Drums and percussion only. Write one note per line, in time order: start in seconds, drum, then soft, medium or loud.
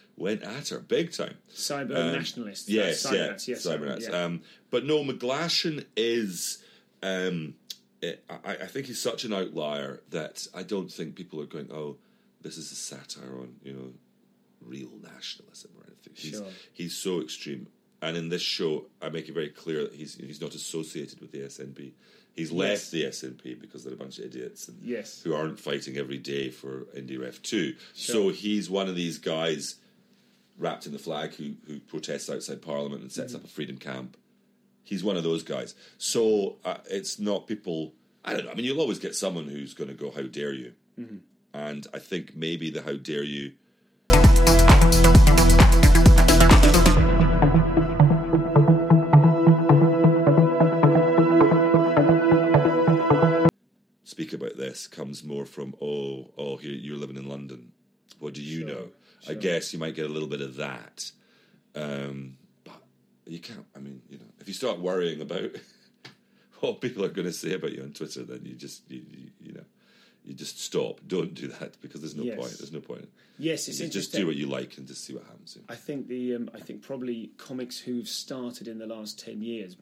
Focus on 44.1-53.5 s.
44.13 closed hi-hat medium
44.13 ride medium
44.13 tambourine soft
44.24 kick loud
44.24 closed hi-hat medium
44.24 ride medium
44.24 tambourine soft
44.36 closed hi-hat medium
44.36 ride medium
44.47 open hi-hat loud
44.47 ride medium
44.47 tambourine medium
44.59 closed hi-hat medium
44.59 ride medium
44.59 tambourine soft
44.69 kick loud
44.69 clap loud
44.69 closed hi-hat medium
44.69 ride medium
44.69 tambourine soft
44.82 closed hi-hat medium
44.82 ride medium
44.92 open hi-hat medium
44.92 ride medium
44.92 tambourine medium
45.04 closed hi-hat medium
45.04 ride medium
45.04 tambourine soft
45.15 kick loud
45.15 closed hi-hat medium
45.15 ride medium
45.15 tambourine soft
45.27 closed hi-hat medium
45.27 ride medium
45.27 tambourine soft
45.38 open hi-hat loud
45.38 ride medium
45.38 tambourine medium
45.50 closed hi-hat medium
45.50 ride medium
45.50 tambourine soft
45.60 kick loud
45.60 clap loud
45.60 closed hi-hat medium
45.60 ride medium
45.60 tambourine soft
45.72 closed hi-hat medium
45.72 ride medium
45.72 tambourine soft
45.83 kick medium
45.83 open hi-hat medium
45.83 ride medium
45.83 tambourine medium
45.95 closed hi-hat medium
45.95 ride medium
45.95 tambourine soft
46.06 kick loud
46.06 closed hi-hat medium
46.06 ride medium
46.06 tambourine soft
46.18 clap soft
46.18 closed hi-hat medium
46.18 ride medium
46.18 tambourine soft
46.28 snare medium
46.28 open hi-hat loud
46.28 ride medium
46.28 tambourine medium
46.40 closed hi-hat medium
46.40 ride medium
46.40 tambourine soft
46.51 kick loud
46.51 snare medium
46.51 clap loud
46.51 closed hi-hat medium
46.51 ride medium
46.51 tambourine soft
46.63 snare medium
46.63 closed hi-hat medium
46.63 ride medium
46.74 open hi-hat medium
46.74 ride medium
46.74 tambourine medium
46.86 snare medium
46.86 closed hi-hat medium
46.86 ride medium
46.86 tambourine soft